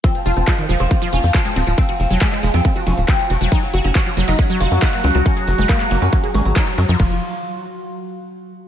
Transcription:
<<
  \new Staff \with { instrumentName = "Synth drone" } { \time 4/4 \key f \phrygian \tempo 4 = 138 r1 | r1 | <ges ges'>1~ | <ges ges'>1 |
r1 | }
  \new Staff \with { instrumentName = "Synth arpeggio sound" } { \clef bass \time 4/4 \key f \phrygian f16 r16 f'16 c'16 f'16 ees16 f16 f16 c'16 f16 f'16 r16 f'16 aes16 c'16 f16 | c'16 ges'16 r16 ges16 ges16 aes16 aes16 f16 c'16 ges'16 f16 r16 ges16 f16 ges'16 ges16 | ges16 r16 ges'16 des'16 ges'16 f16 ges16 ges16 des'16 ges16 ges'16 r16 ges'16 bes16 des'16 ges16 | des'16 aes'16 r16 aes16 aes16 bes16 bes16 ges16 des'16 aes'16 aes16 r16 ges16 ges16 ges16 f16 |
f8 r2. r8 | }
  \new Staff \with { instrumentName = "Oud" } { \clef bass \time 4/4 \key f \phrygian c'16 f16 f16 f16 aes16 f16 f16 c'16 f16 f16 des'16 f16 c'16 f16 f16 f16 | c'16 f16 f16 f16 aes16 f16 f16 c'16 f16 f16 des'16 f16 c'16 f16 f16 f16 | ees'16 ges16 ges16 ges16 des'16 ges16 ges16 ees'16 ges16 ges16 f'16 ges16 ees'16 ges16 ges16 ges16 | des'16 ges16 ges16 ges16 bes16 ges16 ges16 des'16 ges16 ges16 des'16 ges16 ees'16 ges16 ges16 ges16 |
f'8 r2. r8 | }
  \new Staff \with { instrumentName = "Analog synth bass" } { \clef bass \time 4/4 \key f \phrygian r8 f,,16 f,,16 r8 f,,16 f,,16 r8 f,,16 f,16 r8 ees,,16 ees,,16 | r8 f,,16 f,,16 r8 f,,16 f,16 r8 f,,16 ees,,16 r8 f,,16 f,,16 | r8 ges,,16 ges,,16 r8 ges,,16 ges,,16 r8 ges,,16 ges,16 r8 des,16 des,16 | r8 ges,,16 ges,,16 r8 ges,,16 ges,16 r8 aes,,16 aes,,16 r8 ges,16 ges,16 |
f,,8 r2. r8 | }
  \new DrumStaff \with { instrumentName = "Drums" } \drummode { \time 4/4 <hh bd>16 hh16 hho16 hh16 <hc hh bd>16 hh16 hho16 hh16 <hh bd>16 hh16 hho16 hh16 <hc hh bd>16 hh16 hho16 hh16 | <hh bd>16 hh16 hho16 hh16 <hc hh bd>16 <hc hh>16 hho16 hh16 <hh bd>16 hh16 hho16 hh16 <hc hh bd>16 hh16 hho16 hh16 | <hh bd>16 hh16 hho16 hh16 <hc hh bd>16 hh16 hho16 hh16 <hh bd>16 hh16 hho16 hh16 <hc hh bd>16 hh16 hho16 hh16 | <hh bd>16 hh16 hho16 hh16 <hc hh bd>16 <hc hh>16 hho16 hh16 <hh bd>16 hh16 hho16 hh16 <hc hh bd>16 hh16 hho16 hh16 |
<cymc bd>4 r4 r4 r4 | }
>>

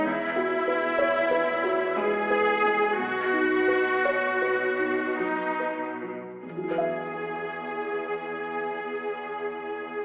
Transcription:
<<
  \new Staff \with { instrumentName = "Viola section" } { \time 3/4 \key e \major \tempo 4 = 53 e'2 gis'4 | fis'2 dis'8 r8 | gis'2. | }
  \new Staff \with { instrumentName = "Felt piano" } { \time 3/4 \key e \major \tuplet 3/2 { e,8 fis'8 b'8 cis''8 b'8 fis'8 gis8 b'8 gis8 } | \tuplet 3/2 { b,,8 dis'8 b'8 cis''8 b'8 dis'8 fis8 b'8 fis8 } | <e, e fis e' b' e''>2. | }
  \new Staff \with { instrumentName = "Cello section" } { \clef bass \time 3/4 \key e \major e,2. | b,2. | e,2. | }
>>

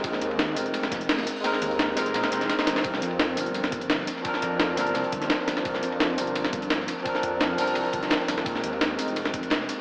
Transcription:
<<
  \new Staff \with { instrumentName = "Tine electric piano" } { \time 4/4 \key c \minor \tempo 4 = 171 <aes c' ees' bes'>4. <aes c' ees' bes'>2~ <aes c' ees' bes'>8 | <aes c' ees' bes'>4. <aes c' ees' bes'>4 <aes c' ees' c''>8 r4 | <f c' d' bes'>4. <f c' d' bes'>2~ <f c' d' bes'>8 | <f c' d' bes'>4. <f c' d' bes'>2~ <f c' d' bes'>8 |
<f c' d' bes'>4. <f c' d' bes'>2~ <f c' d' bes'>8 | <f c' d' bes'>4. <f c' d' bes'>2~ <f c' d' bes'>8 | <aes c' ees' bes'>4. <aes c' ees' bes'>2~ <aes c' ees' bes'>8 | }
  \new Staff \with { instrumentName = "Detuned saw bass" } { \clef bass \time 4/4 \key c \minor bes,,8 ees,4 f,,2 r8 | r8 ees,4 f,,8 bes,,16 r16 f,,16 f,,16 r8 f,,8 | c,8 f,4 g,,2 r8 | r8 f,4 g,,8 c,16 r16 g,,16 g,,16 r8 g,,8 |
c,8 f,4 g,,2 r8 | r8 f,4 g,,8 c,16 r16 g,,16 g,,16 r8 g,,8 | bes,,8 ees,4 f,,2 r8 | }
  \new DrumStaff \with { instrumentName = "Drums" } \drummode { \time 4/4 <hh bd cymr>16 sn16 <hh cymr tamb>16 cymr16 <hh cymr sn>16 cymr16 <hho cymr tamb>16 <hh tamb>16 <hh cymr>16 <hh sn>16 <hh bd cymr sn tamb>16 <hh tamb>16 <hh hho cymr sn>16 <cymr sn>16 <hho tamb>16 hho16 | <hh cymr sn>16 sn16 <hh cymr tamb>16 hh16 <hh cymr sn>16 cymr16 <hho cymr sn tamb>16 <hh sn tamb>16 <hh cymr sn>16 <hh cymr sn>16 <hh cymr sn tamb>16 <hh sn tamb>16 <hh cymr sn>16 <cymr sn>16 <hho sn tamb>16 <cymr sn>16 | <hh bd cymr>16 sn16 <hh cymr tamb>16 cymr16 <hh cymr sn>16 cymr16 <hho cymr tamb>16 <hh tamb>16 <hh cymr>16 <hh sn>16 <hh bd cymr tamb>16 <hh cymr tamb>16 <hh cymr sn>16 sn16 <hho cymr sn tamb>16 sn16 | <hh bd cymr>16 sn16 <hh bd cymr tamb>8 <hh cymr sn>8 <hho cymr sn tamb>16 <hh tamb>16 <hh cymr sn>16 hh16 <hh bd cymr tamb>16 <hh sn tamb>16 <hh cymr sn>16 sn16 <hho cymr sn tamb>16 sn16 |
<hh bd cymr>16 sn16 <hh cymr tamb>16 cymr16 <hh cymr sn>16 cymr16 <hho cymr tamb>16 <hh tamb>16 <hh cymr>16 <hh sn>16 <hh bd cymr tamb>16 <hh cymr tamb>16 <hh cymr sn>16 sn16 <hho cymr sn tamb>16 sn16 | <hh bd cymr>16 sn16 <hh bd cymr tamb>8 <hh cymr sn>8 <hho tamb>16 <hh tamb>16 <hh cymr>16 hh16 <hh bd cymr tamb>16 <hh sn tamb>16 <hh cymr sn>16 sn16 <hho cymr sn tamb>16 sn16 | <hh bd cymr>16 sn16 <hh cymr tamb>16 cymr16 <hh cymr sn>16 cymr16 <hho cymr tamb>16 <hh tamb>16 <hh cymr>16 <hh sn>16 <hh bd cymr tamb>16 <hh cymr tamb>16 <hh cymr sn>16 sn16 <hho cymr sn tamb>8 | }
>>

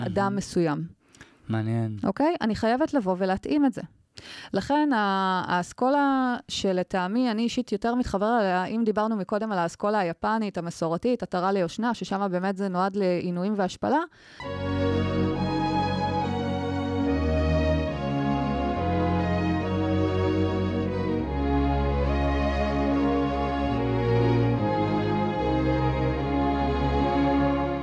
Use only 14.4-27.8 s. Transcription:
<<
  \new Staff \with { instrumentName = "Violin section" } { \time 4/4 \key fis \major \tempo 4 = 72 cis''4 gis''4 fis''4 dis''4 | cis''4 b'8 dis''8 cis''4. b'16 ais'16 | gis'8. b'16 dis''4 cis''4 ais'4 | gis'4 gis'16 bis'16 ais'8 gis'2 | }
  \new Staff \with { instrumentName = "Violin section" } { \time 4/4 \key fis \major << { ais'4 b'4 ais'4 fis'4 | gis'4 gis'4 ais'8 ais'8 fis'4 | gis'4 gis'4 ais'8 gis'4. | bis'4 bis'4 gis'4 cis''4 | } \\ { fis'4 dis'8 cis'4. fis'8 dis'8 | eis'2 fis'2 | eis'4 eis'4 eis'4 fis'4 | gis'2 eis'4 eis'4 | } >> }
  \new Staff \with { instrumentName = "Viola section" } { \time 4/4 \key fis \major << { cis'8 dis'8 dis'4 cis'2 | cis'8 b8 dis'2. | cis'2. cis'4 | dis'4 dis'4 cis'8 b8 cis'4 | } \\ { ais4 gis4 ais8 ais4. | gis2 fis4 ais4 | gis4 gis2 fis8 eis8 | eis4 dis4 gis4 eis4 | } >> }
  \new Staff \with { instrumentName = "Cello section" } { \clef bass \time 4/4 \key fis \major fis,2. dis,4 | cis,4 eis,4 fis,2 | cis2. ais,4 | gis,4 bis,4 cis2 | }
  \new Staff \with { instrumentName = "Double bass section" } { \clef bass \time 4/4 \key fis \major fis,,2. dis,4 | cis,4 eis,,4 fis,,2 | cis,2. ais,,4 | gis,,4 bis,,4 cis,2 | }
>>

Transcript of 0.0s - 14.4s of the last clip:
אדם מסוים. מעניין. אוקיי? אני חייבת לבוא ולהתאים את זה. לכן האסכולה שלטעמי, אני אישית יותר מתחבר אליה, אם דיברנו מקודם על האסכולה היפנית, המסורתית, עטרה ליושנה, ששם באמת זה נועד לעינויים והשפלה,